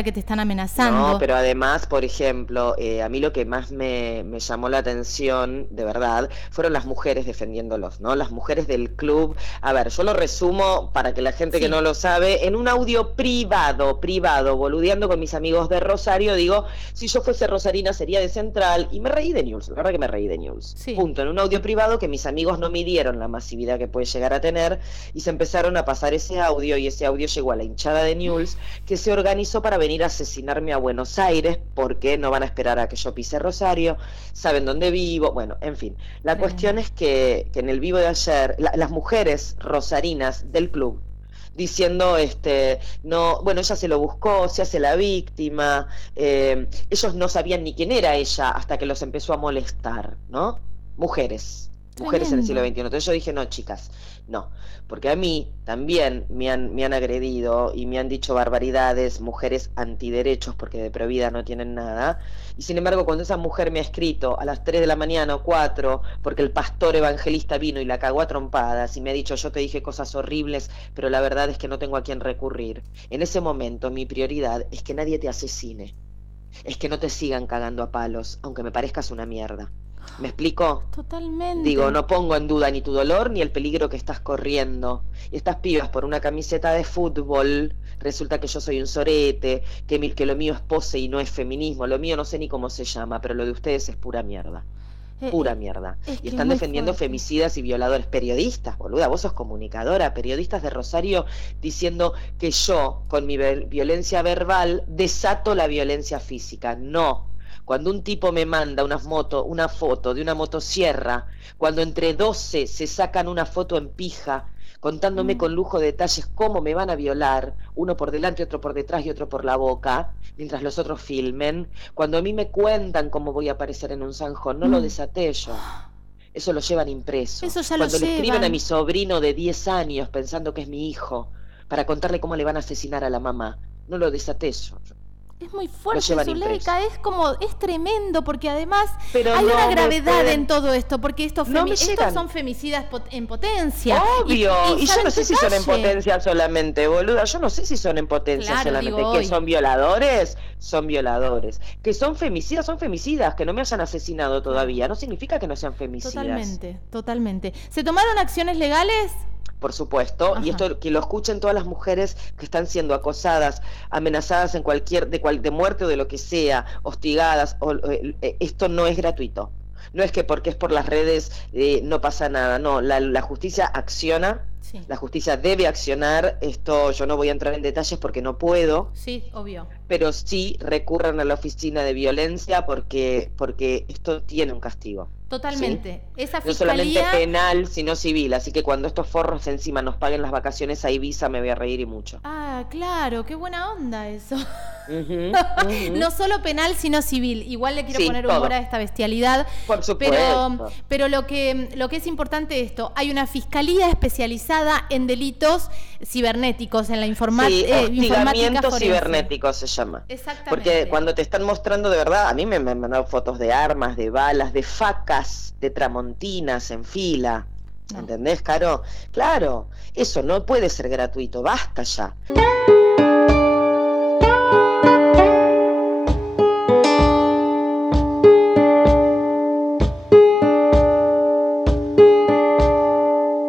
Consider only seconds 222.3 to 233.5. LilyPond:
<<
  \new Staff \with { instrumentName = "Resonator guitar played with a steel bar" } { \time 12/8 \key e \mixolydian \tempo 4. = 64 b'4 gis'8 d''4. b'4 b'8 gis'4.~ | gis'8 r1 r4. | r1. | }
  \new Staff \with { instrumentName = "Steel-string acoustic guitar" } { \time 12/8 \key e \mixolydian << { r8 gis'8 d'2~ d'8 gis'8 d'2 | r8 gis'8 b16 d'2~ d'16 gis'8 d'2 | r8 gis'8 d'2~ d'8 gis'8 d'2 | } \\ { e,4 r8 e,4 r8 e,4 r8 e,4 r8 | e,4 r8 e,4 r8 e,4 r8 e,4 r8 | e,4 r8 e,4 r8 e,4 r8 e,4 r8 | } >> }
  \new DrumStaff \with { instrumentName = "Drums" } \drummode { \time 12/8 bd4. bd4. bd4. bd4. | bd4. bd4. bd4. bd4. | bd4. bd4. bd4. bd4. | }
>>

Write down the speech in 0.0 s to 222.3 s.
que te están amenazando. No, pero además, por ejemplo, eh, a mí lo que más me, llamó la atención, de verdad, fueron las mujeres defendiéndolos, ¿no? Las mujeres del club. A ver, yo lo resumo para que la gente que no lo sabe, en un audio privado, privado, boludeando con mis amigos de Rosario, digo, si yo fuese Rosarina sería de Central, y me reí de News, la verdad que me reí de News. Punto, en un audio privado que mis amigos no midieron la masividad que puede llegar a tener, y se empezaron a pasar ese audio y ese audio llegó a la hinchada de News que se organizó para venir a asesinarme a Buenos Aires porque no van a esperar a que yo pise Rosario, saben dónde vivo, bueno, en fin. La cuestión es que, en el vivo de ayer las mujeres rosarinas del club diciendo este no bueno ella se lo buscó se hace la víctima eh, ellos no sabían ni quién era ella hasta que los empezó a molestar no mujeres mujeres en el siglo XXI. Entonces yo dije, no, chicas, no, porque a mí también me han, me han agredido y me han dicho barbaridades, mujeres antiderechos, porque de provida no tienen nada. Y sin embargo, cuando esa mujer me ha escrito a las 3 de la mañana o 4, porque el pastor evangelista vino y la cagó a trompadas y me ha dicho, yo te dije cosas horribles, pero la verdad es que no tengo a quién recurrir. En ese momento mi prioridad es que nadie te asesine. Es que no te sigan cagando a palos, aunque me parezcas una mierda. ¿Me explico? Totalmente. Digo, no pongo en duda ni tu dolor ni el peligro que estás corriendo. Y estas pibas por una camiseta de fútbol, resulta que yo soy un sorete, que, que lo mío es pose y no es feminismo. Lo mío no sé ni cómo se llama, pero lo de ustedes es pura mierda. Eh, pura mierda. y están defendiendo femicidas y violadores. Periodistas, boluda, vos sos comunicadora, periodistas de Rosario diciendo que yo, con mi violencia verbal, desato la violencia física. No, cuando un tipo me manda una foto, una foto de una motosierra, cuando entre 12 se sacan una foto en pija, contándome mm. con lujo de detalles cómo me van a violar, uno por delante, otro por detrás y otro por la boca, mientras los otros filmen, cuando a mí me cuentan cómo voy a aparecer en un zanjón, no lo mm. desaté yo. Eso lo llevan impreso. Eso ya Cuando le escriben a mi sobrino de 10 años pensando que es mi hijo, para contarle cómo le van a asesinar a la mamá, no lo desaté yo. Es muy fuerte, Zuleika, es como, es tremendo, porque además hay una gravedad en todo esto, porque estos, estos son femicidas en potencia. Obvio, y, yo no sé si son en potencia solamente, boluda, yo no sé si son en potencia solamente, que son violadores, son violadores, que son femicidas, son femicidas, que no me hayan asesinado todavía, no significa que no sean femicidas. Totalmente, totalmente. ¿Se tomaron acciones legales? Por supuesto, y esto que lo escuchen todas las mujeres que están siendo acosadas, amenazadas en cualquier de, cual, de muerte o de lo que sea, hostigadas, o, eh, eh, esto no es gratuito. No es que porque es por las redes eh, no pasa nada, no, la, la justicia acciona, la justicia debe accionar, esto yo no voy a entrar en detalles porque no puedo. Sí, obvio. Pero sí recurran a la oficina de violencia porque, porque esto tiene un castigo. Totalmente. Esa No solamente penal, sino civil. Así que cuando estos forros encima nos paguen las vacaciones a Ibiza, me voy a reír y mucho. Ah, claro, qué buena onda eso. no solo penal, sino civil. Igual le quiero poner humor a esta bestialidad. Por supuesto. Pero, pero lo, que, lo que es importante esto, hay una fiscalía especializada en delitos cibernéticos, en la informática. Sí, eh, cibernético se llama. Exactamente. Porque cuando te están mostrando de verdad, a mí me han mandado fotos de armas, de balas, de facas de tramontinas en fila. ¿Entendés, Caro? Claro, eso no puede ser gratuito, basta ya.